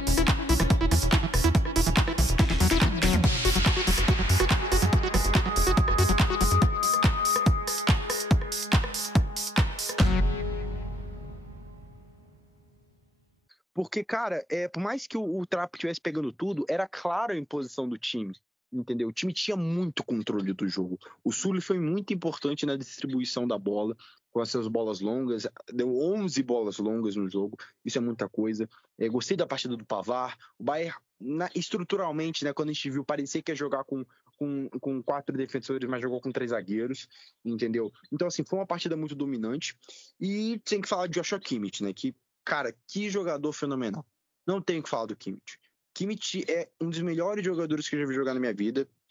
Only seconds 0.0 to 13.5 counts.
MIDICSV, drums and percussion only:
0, 0, Header, 1, 2, 480
1, 0, Start_track
1, 0, Tempo, 422535
1, 1759, Time_signature, 4, 2, 24, 8
1, 15320, End_track
2, 0, Start_track
2, 0, Title_t, "Drums"
2, 78, Note_on_c, 9, 46, 102
2, 192, Note_off_c, 9, 46, 0
2, 198, Note_on_c, 9, 37, 44
2, 198, Note_on_c, 9, 42, 70
2, 312, Note_off_c, 9, 37, 0
2, 312, Note_off_c, 9, 42, 0
2, 318, Note_on_c, 9, 36, 115
2, 318, Note_on_c, 9, 39, 115
2, 318, Note_on_c, 9, 42, 69
2, 432, Note_off_c, 9, 36, 0
2, 432, Note_off_c, 9, 39, 0
2, 432, Note_off_c, 9, 42, 0
2, 558, Note_on_c, 9, 46, 105
2, 672, Note_off_c, 9, 46, 0
2, 678, Note_on_c, 9, 37, 88
2, 678, Note_on_c, 9, 42, 70
2, 792, Note_off_c, 9, 37, 0
2, 792, Note_off_c, 9, 42, 0
2, 798, Note_on_c, 9, 36, 122
2, 798, Note_on_c, 9, 42, 67
2, 912, Note_off_c, 9, 36, 0
2, 912, Note_off_c, 9, 42, 0
2, 1038, Note_on_c, 9, 37, 43
2, 1038, Note_on_c, 9, 46, 105
2, 1152, Note_off_c, 9, 37, 0
2, 1152, Note_off_c, 9, 46, 0
2, 1158, Note_on_c, 9, 42, 70
2, 1272, Note_off_c, 9, 42, 0
2, 1278, Note_on_c, 9, 36, 114
2, 1278, Note_on_c, 9, 39, 120
2, 1278, Note_on_c, 9, 42, 70
2, 1391, Note_off_c, 9, 39, 0
2, 1391, Note_off_c, 9, 42, 0
2, 1392, Note_off_c, 9, 36, 0
2, 1518, Note_on_c, 9, 37, 85
2, 1518, Note_on_c, 9, 46, 101
2, 1632, Note_off_c, 9, 37, 0
2, 1632, Note_off_c, 9, 46, 0
2, 1638, Note_on_c, 9, 42, 67
2, 1752, Note_off_c, 9, 42, 0
2, 1758, Note_on_c, 9, 36, 120
2, 1758, Note_on_c, 9, 42, 71
2, 1872, Note_off_c, 9, 36, 0
2, 1872, Note_off_c, 9, 42, 0
2, 1878, Note_on_c, 9, 37, 43
2, 1992, Note_off_c, 9, 37, 0
2, 1998, Note_on_c, 9, 46, 106
2, 2112, Note_off_c, 9, 46, 0
2, 2118, Note_on_c, 9, 42, 72
2, 2232, Note_off_c, 9, 42, 0
2, 2238, Note_on_c, 9, 36, 118
2, 2238, Note_on_c, 9, 39, 124
2, 2238, Note_on_c, 9, 42, 68
2, 2352, Note_off_c, 9, 36, 0
2, 2352, Note_off_c, 9, 39, 0
2, 2352, Note_off_c, 9, 42, 0
2, 2358, Note_on_c, 9, 37, 82
2, 2471, Note_off_c, 9, 37, 0
2, 2478, Note_on_c, 9, 46, 103
2, 2591, Note_off_c, 9, 46, 0
2, 2598, Note_on_c, 9, 42, 70
2, 2711, Note_off_c, 9, 42, 0
2, 2718, Note_on_c, 9, 36, 122
2, 2718, Note_on_c, 9, 38, 62
2, 2718, Note_on_c, 9, 42, 73
2, 2831, Note_off_c, 9, 36, 0
2, 2831, Note_off_c, 9, 38, 0
2, 2831, Note_off_c, 9, 42, 0
2, 2838, Note_on_c, 9, 38, 57
2, 2951, Note_off_c, 9, 38, 0
2, 2958, Note_on_c, 9, 46, 110
2, 3071, Note_off_c, 9, 46, 0
2, 3078, Note_on_c, 9, 38, 70
2, 3078, Note_on_c, 9, 42, 70
2, 3191, Note_off_c, 9, 38, 0
2, 3191, Note_off_c, 9, 42, 0
2, 3198, Note_on_c, 9, 36, 118
2, 3198, Note_on_c, 9, 39, 123
2, 3198, Note_on_c, 9, 42, 73
2, 3198, Note_on_c, 9, 47, 92
2, 3312, Note_off_c, 9, 36, 0
2, 3312, Note_off_c, 9, 39, 0
2, 3312, Note_off_c, 9, 42, 0
2, 3312, Note_off_c, 9, 47, 0
2, 3438, Note_on_c, 9, 38, 100
2, 3438, Note_on_c, 9, 46, 104
2, 3552, Note_off_c, 9, 38, 0
2, 3552, Note_off_c, 9, 46, 0
2, 3558, Note_on_c, 9, 42, 72
2, 3558, Note_on_c, 9, 45, 92
2, 3672, Note_off_c, 9, 42, 0
2, 3672, Note_off_c, 9, 45, 0
2, 3678, Note_on_c, 9, 36, 115
2, 3678, Note_on_c, 9, 37, 39
2, 3678, Note_on_c, 9, 42, 67
2, 3792, Note_off_c, 9, 36, 0
2, 3792, Note_off_c, 9, 37, 0
2, 3792, Note_off_c, 9, 42, 0
2, 3918, Note_on_c, 9, 46, 105
2, 4032, Note_off_c, 9, 46, 0
2, 4038, Note_on_c, 9, 42, 69
2, 4152, Note_off_c, 9, 42, 0
2, 4158, Note_on_c, 9, 36, 123
2, 4158, Note_on_c, 9, 37, 80
2, 4158, Note_on_c, 9, 39, 124
2, 4158, Note_on_c, 9, 42, 70
2, 4272, Note_off_c, 9, 36, 0
2, 4272, Note_off_c, 9, 37, 0
2, 4272, Note_off_c, 9, 39, 0
2, 4272, Note_off_c, 9, 42, 0
2, 4398, Note_on_c, 9, 46, 109
2, 4512, Note_off_c, 9, 46, 0
2, 4518, Note_on_c, 9, 37, 41
2, 4518, Note_on_c, 9, 42, 69
2, 4632, Note_off_c, 9, 37, 0
2, 4632, Note_off_c, 9, 42, 0
2, 4638, Note_on_c, 9, 36, 125
2, 4638, Note_on_c, 9, 42, 68
2, 4752, Note_off_c, 9, 36, 0
2, 4752, Note_off_c, 9, 42, 0
2, 4878, Note_on_c, 9, 46, 109
2, 4992, Note_off_c, 9, 46, 0
2, 4998, Note_on_c, 9, 37, 80
2, 4998, Note_on_c, 9, 42, 69
2, 5112, Note_off_c, 9, 37, 0
2, 5112, Note_off_c, 9, 42, 0
2, 5118, Note_on_c, 9, 36, 115
2, 5118, Note_on_c, 9, 39, 127
2, 5118, Note_on_c, 9, 42, 69
2, 5232, Note_off_c, 9, 36, 0
2, 5232, Note_off_c, 9, 39, 0
2, 5232, Note_off_c, 9, 42, 0
2, 5358, Note_on_c, 9, 37, 40
2, 5358, Note_on_c, 9, 46, 106
2, 5472, Note_off_c, 9, 37, 0
2, 5472, Note_off_c, 9, 46, 0
2, 5478, Note_on_c, 9, 42, 69
2, 5592, Note_off_c, 9, 42, 0
2, 5598, Note_on_c, 9, 36, 124
2, 5598, Note_on_c, 9, 42, 66
2, 5711, Note_off_c, 9, 36, 0
2, 5712, Note_off_c, 9, 42, 0
2, 5838, Note_on_c, 9, 37, 76
2, 5838, Note_on_c, 9, 46, 111
2, 5952, Note_off_c, 9, 37, 0
2, 5952, Note_off_c, 9, 46, 0
2, 5958, Note_on_c, 9, 42, 68
2, 6072, Note_off_c, 9, 42, 0
2, 6078, Note_on_c, 9, 36, 123
2, 6078, Note_on_c, 9, 39, 126
2, 6078, Note_on_c, 9, 42, 67
2, 6192, Note_off_c, 9, 36, 0
2, 6192, Note_off_c, 9, 39, 0
2, 6192, Note_off_c, 9, 42, 0
2, 6198, Note_on_c, 9, 37, 38
2, 6312, Note_off_c, 9, 37, 0
2, 6318, Note_on_c, 9, 46, 113
2, 6432, Note_off_c, 9, 46, 0
2, 6438, Note_on_c, 9, 42, 69
2, 6552, Note_off_c, 9, 42, 0
2, 6558, Note_on_c, 9, 36, 123
2, 6558, Note_on_c, 9, 42, 65
2, 6672, Note_off_c, 9, 36, 0
2, 6672, Note_off_c, 9, 42, 0
2, 6678, Note_on_c, 9, 37, 78
2, 6792, Note_off_c, 9, 37, 0
2, 6798, Note_on_c, 9, 46, 114
2, 6912, Note_off_c, 9, 46, 0
2, 6918, Note_on_c, 9, 42, 65
2, 7032, Note_off_c, 9, 42, 0
2, 7038, Note_on_c, 9, 36, 126
2, 7038, Note_on_c, 9, 37, 39
2, 7038, Note_on_c, 9, 39, 126
2, 7038, Note_on_c, 9, 42, 66
2, 7151, Note_off_c, 9, 36, 0
2, 7152, Note_off_c, 9, 37, 0
2, 7152, Note_off_c, 9, 39, 0
2, 7152, Note_off_c, 9, 42, 0
2, 7278, Note_on_c, 9, 46, 110
2, 7392, Note_off_c, 9, 46, 0
2, 7398, Note_on_c, 9, 42, 67
2, 7511, Note_off_c, 9, 42, 0
2, 7518, Note_on_c, 9, 36, 122
2, 7518, Note_on_c, 9, 37, 74
2, 7518, Note_on_c, 9, 42, 66
2, 7632, Note_off_c, 9, 36, 0
2, 7632, Note_off_c, 9, 37, 0
2, 7632, Note_off_c, 9, 42, 0
2, 7758, Note_on_c, 9, 46, 113
2, 7872, Note_off_c, 9, 46, 0
2, 7878, Note_on_c, 9, 37, 39
2, 7878, Note_on_c, 9, 42, 65
2, 7992, Note_off_c, 9, 37, 0
2, 7992, Note_off_c, 9, 42, 0
2, 7998, Note_on_c, 9, 36, 121
2, 7998, Note_on_c, 9, 39, 124
2, 7998, Note_on_c, 9, 42, 65
2, 8112, Note_off_c, 9, 36, 0
2, 8112, Note_off_c, 9, 39, 0
2, 8112, Note_off_c, 9, 42, 0
2, 8238, Note_on_c, 9, 46, 111
2, 8352, Note_off_c, 9, 46, 0
2, 8358, Note_on_c, 9, 37, 78
2, 8358, Note_on_c, 9, 42, 64
2, 8472, Note_off_c, 9, 37, 0
2, 8472, Note_off_c, 9, 42, 0
2, 8478, Note_on_c, 9, 36, 127
2, 8478, Note_on_c, 9, 42, 66
2, 8591, Note_off_c, 9, 42, 0
2, 8592, Note_off_c, 9, 36, 0
2, 8718, Note_on_c, 9, 37, 40
2, 8718, Note_on_c, 9, 46, 111
2, 8832, Note_off_c, 9, 37, 0
2, 8832, Note_off_c, 9, 46, 0
2, 8838, Note_on_c, 9, 42, 65
2, 8952, Note_off_c, 9, 42, 0
2, 8958, Note_on_c, 9, 36, 124
2, 8958, Note_on_c, 9, 39, 126
2, 8958, Note_on_c, 9, 42, 65
2, 9072, Note_off_c, 9, 36, 0
2, 9072, Note_off_c, 9, 39, 0
2, 9072, Note_off_c, 9, 42, 0
2, 9198, Note_on_c, 9, 37, 78
2, 9198, Note_on_c, 9, 46, 110
2, 9312, Note_off_c, 9, 37, 0
2, 9312, Note_off_c, 9, 46, 0
2, 9318, Note_on_c, 9, 42, 67
2, 9432, Note_off_c, 9, 42, 0
2, 9438, Note_on_c, 9, 36, 127
2, 9438, Note_on_c, 9, 42, 62
2, 9552, Note_off_c, 9, 36, 0
2, 9552, Note_off_c, 9, 42, 0
2, 9559, Note_on_c, 9, 37, 40
2, 9672, Note_off_c, 9, 37, 0
2, 9678, Note_on_c, 9, 46, 114
2, 9792, Note_off_c, 9, 46, 0
2, 9799, Note_on_c, 9, 42, 66
2, 9912, Note_off_c, 9, 42, 0
2, 9918, Note_on_c, 9, 36, 120
2, 9919, Note_on_c, 9, 39, 117
2, 9919, Note_on_c, 9, 42, 63
2, 10032, Note_off_c, 9, 36, 0
2, 10032, Note_off_c, 9, 39, 0
2, 10032, Note_off_c, 9, 42, 0
2, 10039, Note_on_c, 9, 37, 76
2, 10152, Note_off_c, 9, 37, 0
2, 10159, Note_on_c, 9, 46, 111
2, 10272, Note_off_c, 9, 46, 0
2, 10278, Note_on_c, 9, 42, 65
2, 10392, Note_off_c, 9, 42, 0
2, 10398, Note_on_c, 9, 36, 127
2, 10399, Note_on_c, 9, 37, 39
2, 10399, Note_on_c, 9, 42, 61
2, 10512, Note_off_c, 9, 36, 0
2, 10512, Note_off_c, 9, 37, 0
2, 10512, Note_off_c, 9, 42, 0
2, 10638, Note_on_c, 9, 46, 111
2, 10752, Note_off_c, 9, 46, 0
2, 10758, Note_on_c, 9, 42, 62
2, 10872, Note_off_c, 9, 42, 0
2, 10878, Note_on_c, 9, 36, 123
2, 10878, Note_on_c, 9, 37, 77
2, 10878, Note_on_c, 9, 39, 119
2, 10878, Note_on_c, 9, 42, 63
2, 10992, Note_off_c, 9, 36, 0
2, 10992, Note_off_c, 9, 37, 0
2, 10992, Note_off_c, 9, 39, 0
2, 10992, Note_off_c, 9, 42, 0
2, 11118, Note_on_c, 9, 46, 111
2, 11232, Note_off_c, 9, 46, 0
2, 11238, Note_on_c, 9, 37, 39
2, 11238, Note_on_c, 9, 42, 64
2, 11352, Note_off_c, 9, 37, 0
2, 11352, Note_off_c, 9, 42, 0
2, 11358, Note_on_c, 9, 36, 106
2, 11358, Note_on_c, 9, 38, 105
2, 11358, Note_on_c, 9, 39, 86
2, 11472, Note_off_c, 9, 36, 0
2, 11472, Note_off_c, 9, 38, 0
2, 11472, Note_off_c, 9, 39, 0
2, 15320, End_track
0, 0, End_of_file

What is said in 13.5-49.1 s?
Porque, cara, é, por mais que o, o Trapo estivesse pegando tudo, era claro a imposição do time entendeu? O time tinha muito controle do jogo. O Sully foi muito importante na distribuição da bola, com as suas bolas longas, deu 11 bolas longas no jogo, isso é muita coisa. É, gostei da partida do Pavar. O Bayern, na, estruturalmente, né, quando a gente viu, parecia que ia jogar com, com, com quatro defensores, mas jogou com três zagueiros, entendeu? Então, assim, foi uma partida muito dominante. E tem que falar de Joshua Kimmich, né, que, cara, que jogador fenomenal. Não tenho que falar do Kimmich. Kimmich é um dos melhores jogadores que eu já vi jogar na minha vida.